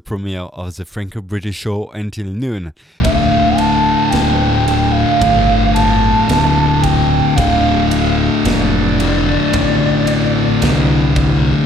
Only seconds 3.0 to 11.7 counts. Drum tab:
RD |xxxxxxxx|xxxxxxxx|
SD |--o---o-|--o---o-|
BD |o---o--o|o---o--o|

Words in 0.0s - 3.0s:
premiere of the Franco British show until noon.